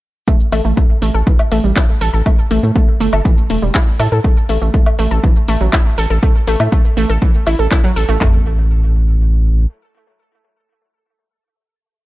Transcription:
0.28 synth arpeggio sound A3, kick, shaker
0.40 shaker
0.52 analog synth bass A1, synth arpeggio sound A3, open hi-hat, low woodblock, shaker
0.65 analog synth bass A1, synth arpeggio sound A3, shaker
0.77 synth arpeggio sound A3, kick, shaker
1.02 analog synth bass A1, synth arpeggio sound A3, open hi-hat, shaker
1.14 analog synth bass A1, synth arpeggio sound A4, shaker
1.27 synth arpeggio sound E3, kick, shaker
1.39 low woodblock, shaker
1.52 analog synth bass A1, synth arpeggio sound A3, open hi-hat, shaker
1.64 analog synth bass A1, synth arpeggio sound G3, shaker
1.76 synth arpeggio sound E4, kick, clap, shaker
2.01 analog synth bass A1, synth arpeggio sound A4, open hi-hat, shaker
2.13 analog synth bass A1, synth arpeggio sound A4, shaker
2.26 synth arpeggio sound A3, kick, low woodblock, shaker
2.38 shaker
2.51 analog synth bass A1, synth arpeggio sound A3, open hi-hat, shaker
2.63 analog synth bass A2, synth arpeggio sound A3, shaker
2.76 synth arpeggio sound A3, kick, shaker
3.00 analog synth bass G1, synth arpeggio sound A3, open hi-hat, shaker
3.13 analog synth bass G1, synth arpeggio sound A4, low woodblock, shaker
3.25 synth arpeggio sound E3, kick, shaker
3.38 shaker
3.50 analog synth bass E1, synth arpeggio sound A3, open hi-hat, shaker
3.62 analog synth bass E1, synth arpeggio sound G3, shaker
3.75 synth arpeggio sound E4, kick, clap, shaker
3.99 analog synth bass A2, synth arpeggio sound A4, open hi-hat, low woodblock, shaker
4.12 analog synth bass A2, synth arpeggio sound A4, shaker
4.24 synth arpeggio sound A3, kick, shaker
4.37 shaker
4.49 analog synth bass A1, synth arpeggio sound A3, open hi-hat, shaker
4.62 analog synth bass A1, synth arpeggio sound A3, shaker
4.74 synth arpeggio sound A3, kick, shaker
4.86 low woodblock
4.99 analog synth bass A1, synth arpeggio sound A3, open hi-hat, shaker
5.11 analog synth bass A1, synth arpeggio sound A4, shaker
5.23 synth arpeggio sound E3, kick, shaker
5.36 shaker
5.48 analog synth bass A1, synth arpeggio sound A3, open hi-hat, shaker
5.61 analog synth bass A1, synth arpeggio sound F#3, shaker
5.73 synth arpeggio sound E4, kick, clap, low woodblock, shaker
5.98 analog synth bass A1, synth arpeggio sound A4, open hi-hat, shaker
6.10 analog synth bass A1, synth arpeggio sound A4, shaker
6.23 synth arpeggio sound A3, kick, shaker
6.35 shaker
6.47 analog synth bass A1, synth arpeggio sound A3, open hi-hat, shaker
6.60 analog synth bass A2, synth arpeggio sound A3, low woodblock, shaker
6.72 synth arpeggio sound A3, kick, shaker
6.85 shaker
6.97 analog synth bass A1, synth arpeggio sound A3, open hi-hat, shaker
7.09 analog synth bass A1, synth arpeggio sound A4, shaker
7.22 synth arpeggio sound E3, kick, shaker
7.34 shaker
7.47 analog synth bass A1, synth arpeggio sound E4, open hi-hat, low woodblock, shaker
7.59 analog synth bass A1, synth arpeggio sound A4, shaker
7.71 synth arpeggio sound E4, kick, clap, shaker
7.84 synth arpeggio sound F#3
7.96 analog synth bass A1, synth arpeggio sound A4, open hi-hat, shaker
8.09 analog synth bass A1, synth arpeggio sound A3, shaker
8.21 analog synth bass A1, synth arpeggio sound A3, kick, clap, floor tom

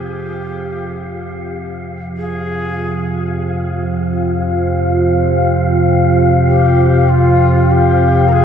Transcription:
Already playing: synth drone F2 C3, ambient pad F4 C5 F5 G5, shakuhachi G4, synth texture F5
2.17 shakuhachi G#4
6.49 shakuhachi G4
7.09 shakuhachi F4
7.71 shakuhachi G4
8.28 shakuhachi A#4
8.32 shakuhachi G#4

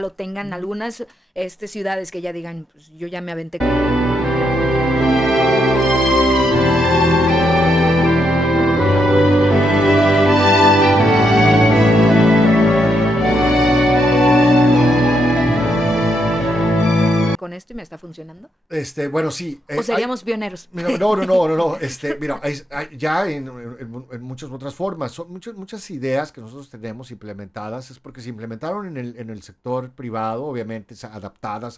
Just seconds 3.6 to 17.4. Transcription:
Already playing: double bass section B1, cello section B2, harp B2 B3 D4 G4 B4 D5, bassoon F#3, french horn section B3 G4, clarinet D4, viola section G4, violin section A4 D5, oboe B4, flute D5
3.67 viola section D4
3.86 bassoon E3, viola section B3, harp D4
4.04 viola section G3
4.22 double bass section C2, harp C3, cello section C3, viola section E3 G4, french horn section C4 E4, clarinet E4, violin section G4, oboe C5
4.42 viola section G3
4.61 viola section C4, clarinet G4
4.80 viola section E4
4.98 bassoon A3, viola section C4, harp E4, clarinet G4, oboe C5, violin section E5 G5, flute G5
5.18 viola section G3
5.38 viola section E3, clarinet F#4, harp G4
5.56 viola section G3
5.74 bassoon G3, viola section C4, clarinet E4, violin section C5 C6, harp C5, flute C6
5.94 viola section E4
6.12 viola section C4, harp E4
6.32 viola section G3, flute B5, violin section B5
6.49 double bass section E1, cello section E2, harp E2, viola section C3, clarinet E4, oboe C5, violin section C5, flute A5
6.54 violin section A5
6.69 viola section E3
6.87 harp E3, viola section G3, clarinet F#4
7.07 viola section C4
7.26 bassoon F#3, viola section G3, harp E4, clarinet G4, violin section A4 G5, oboe D5, flute G5
7.45 viola section E3
7.65 viola section C3, bassoon E3, harp G4
7.83 viola section E3
8.02 viola section G3, bassoon G3, clarinet E4, violin section G4, harp C5, oboe C5
8.22 viola section C4
8.37 viola section G3, clarinet E4, harp E4
8.42 violin section C5
8.59 viola section E3
8.76 double bass section G1, harp G2, cello section G2, viola section E3 G4, bassoon F#3, french horn section B3 D4, clarinet D4, violin section B4, oboe B4
8.96 viola section G3
9.14 harp D3, viola section B3
9.31 viola section D4
9.49 bassoon E3, viola section B3, harp E4, clarinet G4, violin section A4 E5, oboe B4, flute E5
9.67 viola section G3
9.86 viola section E3, bassoon G3, harp G4, violin section G4
10.04 viola section G3
10.24 viola section B3, clarinet E4, violin section B4 A5, harp D5, flute A5
10.43 viola section D4
10.62 viola section B3, harp E4
10.81 viola section G3, flute G5, violin section G5
10.99 double bass section A1, harp A2, cello section A2, viola section E3, french horn section G3 C#4, bassoon A3, clarinet C#4, violin section A4 F#5, oboe C#5, flute F#5
11.17 viola section G3
11.36 harp E3, viola section A3, clarinet D4, violin section C#5
11.54 viola section C#4
11.70 bassoon A3, viola section A3, harp E4, violin section B4 E5, oboe C#5, flute E5
11.74 clarinet E4
11.91 viola section G3
12.08 viola section E3, harp G4, violin section A4, oboe B4
12.26 viola section G3
12.44 bassoon G3, viola section A3, clarinet G4, oboe A4, violin section C#5, harp C#5
12.64 viola section C#4
12.83 viola section A3, harp E4
13.02 viola section G3
13.19 double bass section B1, cello section B2, harp B2, viola section D3 F#4, french horn section F#3 D4, bassoon F#3, clarinet D4, violin section D5 F#5, oboe D5, flute F#5
13.39 viola section F#3
13.60 harp B3, viola section B3
13.78 viola section D4
13.94 viola section B3, harp D4, violin section B4 A5, flute A5
14.16 viola section F#3
14.34 viola section D3, violin section F#4, harp F#4
14.54 viola section F#3
14.73 harp B2, viola section E3 E4, bassoon E3, french horn section E3, violin section G#4 G#5, oboe D5, flute G#5
14.77 clarinet E4
14.94 viola section G#3
15.14 viola section B3, harp E4 D5
15.35 viola section D4, violin section E5, flute E5
15.55 double bass section A1, cello section A2, harp A2, viola section C#3, bassoon E3, french horn section E4, clarinet E4, violin section A4 D5, flute D5, oboe E5
15.78 viola section E3
15.99 harp E3, viola section A3
16.21 viola section E3
16.39 viola section C#3, bassoon E3, harp E4, clarinet E4, violin section C#5, flute C#5, oboe E5
16.62 viola section E3
16.79 viola section A3, harp E5, violin section D6
17.02 viola section E3
17.20 viola section C#3, violin section C#6
17.24 harp E4

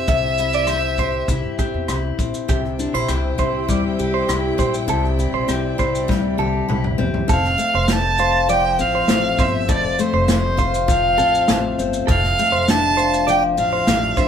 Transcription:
Already playing: steel-string acoustic guitar C4 E4 G4, violin E5
0.07 upright bass C2, steel-string acoustic guitar C3, clean electric guitar E5, kick, shaker
0.38 steel-string acoustic guitar E4, shaker
0.53 clean electric guitar D5, shaker
0.67 steel-string acoustic guitar C4, cross-stick, shaker
0.98 steel-string acoustic guitar G4, clean electric guitar C5, kick, shaker
1.28 upright bass C2, steel-string acoustic guitar E4, kick, shaker
1.43 upright bass G2
1.59 steel-string acoustic guitar C4, clean electric guitar G4, kick, shaker
1.74 upright bass E2
1.88 upright bass C2, steel-string acoustic guitar E4, cross-stick, shaker
2.19 upright bass A#1, steel-string acoustic guitar C4, kick, shaker
2.34 shaker
2.48 upright bass C2, steel-string acoustic guitar C3, string section E4 G4 C5 G5, clean electric guitar G4, kick, shaker
2.65 cross-stick
2.79 steel-string acoustic guitar D4, shaker
2.94 upright bass A#1, steel-string acoustic guitar E4, clean electric guitar C5
3.09 upright bass C2, steel-string acoustic guitar C4, cross-stick, shaker
3.38 upright bass C2, steel-string acoustic guitar E4, clean electric guitar C5, kick, shaker
3.68 upright bass D2, steel-string acoustic guitar G3, clean electric guitar D5, kick, shaker
3.99 upright bass C2, steel-string acoustic guitar G4, shaker
4.14 clean electric guitar C5
4.28 upright bass C2, steel-string acoustic guitar E4, cross-stick, shaker
4.58 upright bass A#1, steel-string acoustic guitar C4, clean electric guitar C5, kick, shaker
4.74 shaker
4.88 upright bass C2, steel-string acoustic guitar C3, clean electric guitar A4, string section D5, shaker
5.04 cross-stick
5.19 steel-string acoustic guitar E4, shaker
5.33 upright bass A#1, clean electric guitar C5
5.48 upright bass C2, steel-string acoustic guitar C4, cross-stick, shaker
5.78 upright bass C2, steel-string acoustic guitar E4, clean electric guitar C5, kick, shaker
5.95 shaker
6.08 upright bass D2, steel-string acoustic guitar G3, kick, snare
6.38 upright bass C2, steel-string acoustic guitar G4, clean electric guitar A4, high tom
6.68 upright bass C2, steel-string acoustic guitar E4, mid tom
6.84 mid tom
6.98 upright bass G1, steel-string acoustic guitar C4, floor tom
7.14 floor tom
7.28 upright bass F1, steel-string acoustic guitar F2, clean electric guitar A4, violin F5, kick, shaker
7.44 snare
7.58 steel-string acoustic guitar A3, shaker
7.74 upright bass F1, clean electric guitar C5
7.88 steel-string acoustic guitar C4, snare, shaker
7.92 violin A5
8.18 steel-string acoustic guitar F4, clean electric guitar C5, shaker
8.49 steel-string acoustic guitar F3, clean electric guitar D5, violin G5, shaker
8.79 upright bass A1, steel-string acoustic guitar C4, violin F5, shaker
8.95 clean electric guitar C5
9.08 upright bass A1, steel-string acoustic guitar A3, snare, shaker
9.38 upright bass G1, steel-string acoustic guitar C4, clean electric guitar C5, violin E5, kick, shaker
9.69 upright bass F1, steel-string acoustic guitar F2, clean electric guitar A4, violin D5, kick, shaker
9.99 steel-string acoustic guitar A3, violin C5, shaker
10.13 upright bass F1, clean electric guitar C5
10.28 steel-string acoustic guitar C4, violin C5, snare, shaker
10.57 steel-string acoustic guitar F4, clean electric guitar C5, kick, shaker
10.74 shaker
10.88 steel-string acoustic guitar F3, violin F5, kick, shaker
11.18 upright bass A1, steel-string acoustic guitar C4, clean electric guitar A4, shaker
11.35 shaker
11.48 upright bass A1, steel-string acoustic guitar A3, snare, shaker
11.78 upright bass G1, steel-string acoustic guitar C4, shaker
11.93 shaker
12.07 upright bass F1, steel-string acoustic guitar F2, clean electric guitar A4, violin F5, kick, shaker
12.24 snare
12.39 steel-string acoustic guitar A3, shaker
12.52 upright bass F1, clean electric guitar C5
12.68 steel-string acoustic guitar D4, violin A5, snare, shaker
12.97 steel-string acoustic guitar F4, clean electric guitar C5, shaker
13.14 shaker
13.27 steel-string acoustic guitar F3, clean electric guitar D5, violin G5, shaker
13.57 upright bass A1, steel-string acoustic guitar D4, violin F5, shaker
13.73 clean electric guitar C5
13.87 upright bass A1, steel-string acoustic guitar A3, snare, shaker
14.17 upright bass G1, steel-string acoustic guitar D4, clean electric guitar C5, violin E5, kick, shaker

